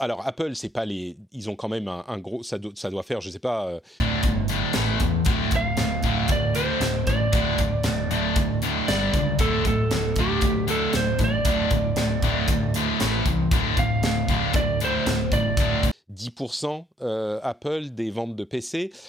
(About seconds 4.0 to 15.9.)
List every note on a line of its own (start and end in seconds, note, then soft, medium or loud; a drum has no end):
4.00 4.17 D1 medium
4.00 4.22 D2 medium
4.00 4.23 A2 medium
4.00 4.23 D3 loud
4.00 4.45 D5 loud
4.23 4.62 G1 medium
4.23 4.47 D2 medium
4.23 4.47 A2 medium
4.23 kick medium
4.23 closed hi-hat medium
4.48 4.74 D2 medium
4.48 4.74 A2 medium
4.48 4.74 D3 medium
4.48 closed hi-hat medium
4.73 4.95 A1 medium
4.73 4.99 A2 medium
4.73 4.99 E3 medium
4.73 5.00 A3 loud
4.73 snare loud
4.73 closed hi-hat medium
5.00 5.20 E2 medium
5.00 5.24 A2 medium
5.00 5.24 E3 medium
5.00 kick medium
5.00 closed hi-hat medium
5.25 5.46 D1 medium
5.25 5.51 D2 medium
5.25 5.51 A2 medium
5.25 5.51 D3 medium
5.25 kick loud
5.25 closed hi-hat medium
5.51 5.72 D1 medium
5.51 5.76 D2 medium
5.51 5.77 A2 medium
5.51 kick medium
5.51 closed hi-hat medium
5.56 6.31 F5 loud
5.77 5.98 D1 medium
5.77 6.01 D2 medium
5.77 6.02 A2 medium
5.77 snare loud
5.77 closed hi-hat medium
6.03 6.24 D1 medium
6.03 6.29 D2 medium
6.03 6.29 A2 loud
6.03 6.29 D3 loud
6.03 kick medium
6.03 closed hi-hat medium
6.28 6.68 D2 medium
6.28 6.54 D2 medium
6.28 6.53 A2 medium
6.28 6.55 D5 medium
6.28 kick loud
6.28 closed hi-hat medium
6.55 6.80 D2 medium
6.55 6.80 A2 medium
6.55 6.81 D3 medium
6.55 7.09 C5 medium
6.55 closed hi-hat medium
6.80 7.00 D1 medium
6.80 7.06 D2 medium
6.80 7.06 A2 medium
6.80 snare loud
6.80 closed hi-hat medium
7.07 7.27 A1 medium
7.07 7.31 D2 medium
7.07 7.32 A2 medium
7.07 8.58 D5 medium
7.07 kick medium
7.07 closed hi-hat medium
7.32 7.53 D1 medium
7.32 7.57 D2 medium
7.32 7.58 A2 medium
7.32 7.58 D3 medium
7.32 kick loud
7.32 closed hi-hat medium
7.58 7.78 D1 medium
7.58 7.83 D2 medium
7.58 7.83 A2 medium
7.58 kick medium
7.58 closed hi-hat medium
7.83 8.04 D1 medium
7.83 8.08 D2 medium
7.83 8.08 A2 medium
7.83 snare loud
7.83 closed hi-hat medium
8.10 8.29 D1 loud
8.10 8.35 D2 medium
8.10 8.35 A2 medium
8.10 8.36 D3 loud
8.10 closed hi-hat medium
8.36 8.75 D2 medium
8.36 8.60 D2 medium
8.36 8.60 A2 medium
8.36 kick loud
8.36 closed hi-hat medium
8.62 8.87 D2 medium
8.62 8.87 A2 medium
8.62 8.87 D3 medium
8.62 closed hi-hat medium
8.88 9.07 G1 medium
8.88 9.13 G2 medium
8.88 9.13 D3 medium
8.88 9.13 G3 medium
8.88 9.36 D5 loud
8.88 snare loud
8.88 closed hi-hat medium
9.14 9.33 C#2 medium
9.14 9.37 G2 medium
9.14 9.38 D3 medium
9.14 kick medium
9.14 closed hi-hat medium
9.39 9.59 D1 medium
9.39 9.64 D2 medium
9.39 9.64 A2 medium
9.39 9.64 D3 medium
9.39 9.64 A4 loud
9.39 kick loud
9.39 closed hi-hat medium
9.65 9.84 D1 medium
9.65 9.89 D2 medium
9.65 9.89 A2 medium
9.65 10.19 A4 loud
9.65 kick medium
9.65 closed hi-hat medium
9.91 10.11 D1 medium
9.91 10.15 D2 medium
9.91 10.15 A2 medium
9.91 snare loud
9.91 closed hi-hat medium
10.16 10.36 D1 medium
10.16 10.42 D2 medium
10.16 10.42 A2 medium
10.16 10.42 D3 medium
10.16 kick medium
10.16 closed hi-hat medium
10.20 10.67 G4 medium
10.41 10.81 D2 medium
10.41 10.66 D2 medium
10.41 10.66 A2 medium
10.41 kick loud
10.41 closed hi-hat medium
10.67 10.92 D2 medium
10.67 10.92 A2 medium
10.67 10.92 D3 medium
10.67 10.96 A4 medium
10.67 closed hi-hat medium
10.93 11.13 D1 medium
10.93 11.17 D2 medium
10.93 11.17 A2 medium
10.93 11.19 C5 medium
10.93 snare loud
10.93 closed hi-hat medium
11.19 11.39 A1 medium
11.19 11.43 D2 medium
11.19 11.43 A2 medium
11.19 kick medium
11.19 closed hi-hat medium
11.24 12.72 D5 medium
11.45 11.65 D1 medium
11.45 11.69 D2 medium
11.45 11.69 A2 medium
11.45 11.70 D3 loud
11.45 kick loud
11.45 closed hi-hat medium
11.71 11.90 D1 medium
11.71 11.94 D2 medium
11.71 11.94 A2 medium
11.71 kick medium
11.71 closed hi-hat medium
11.96 12.16 D1 medium
11.96 12.20 D2 medium
11.96 12.21 A2 medium
11.96 snare loud
11.96 closed hi-hat medium
12.22 12.42 D1 medium
12.22 12.48 D2 medium
12.22 12.48 A2 loud
12.22 12.48 D3 loud
12.22 kick medium
12.22 closed hi-hat medium
12.48 12.87 D2 medium
12.48 12.73 D2 medium
12.48 12.73 A2 medium
12.48 kick loud
12.48 closed hi-hat medium
12.74 12.99 D2 medium
12.74 12.99 A2 medium
12.74 13.00 D3 medium
12.74 closed hi-hat medium
13.00 13.20 A1 medium
13.00 13.25 A2 medium
13.00 13.25 E3 medium
13.00 13.25 A3 medium
13.00 snare loud
13.00 closed hi-hat medium
13.26 13.45 C2 medium
13.26 13.50 A2 medium
13.26 13.50 E3 medium
13.26 kick medium
13.26 closed hi-hat medium
13.51 13.71 D1 loud
13.51 13.76 D2 medium
13.51 13.76 A2 medium
13.51 13.77 D3 loud
13.51 kick loud
13.51 closed hi-hat medium
13.77 13.97 D1 medium
13.77 14.01 D2 medium
13.77 14.01 A2 medium
13.77 14.55 F5 loud
13.77 kick medium
13.77 closed hi-hat medium
14.02 14.22 D1 medium
14.02 14.28 A2 medium
14.02 snare loud
14.02 closed hi-hat medium
14.06 14.28 D2 medium
14.28 14.48 D1 medium
14.28 14.53 D2 medium
14.28 14.53 A2 medium
14.28 14.53 D3 loud
14.28 kick medium
14.28 closed hi-hat medium
14.53 14.93 D2 medium
14.53 14.78 D2 medium
14.53 14.78 A2 medium
14.53 14.79 D5 medium
14.53 kick loud
14.53 closed hi-hat medium
14.80 15.05 D2 medium
14.80 15.05 A2 medium
14.80 15.06 D3 medium
14.80 closed hi-hat medium
14.84 15.35 C5 medium
15.06 15.26 D1 medium
15.06 15.30 D2 medium
15.06 15.30 A2 medium
15.06 snare loud
15.06 closed hi-hat medium
15.32 15.51 A1 medium
15.32 15.56 D2 medium
15.32 15.56 A2 medium
15.32 15.91 D5 medium
15.32 kick medium
15.32 closed hi-hat medium
15.57 15.76 D1 loud
15.57 15.83 D2 medium
15.57 15.83 A2 medium
15.57 kick loud
15.57 closed hi-hat medium
15.61 15.84 D3 medium
15.83 15.91 D1 medium
15.83 15.91 D2 medium
15.83 kick medium
15.83 closed hi-hat medium
15.88 15.91 A2 medium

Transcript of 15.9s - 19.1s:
10% euh, euh, Apple des ventes de PC.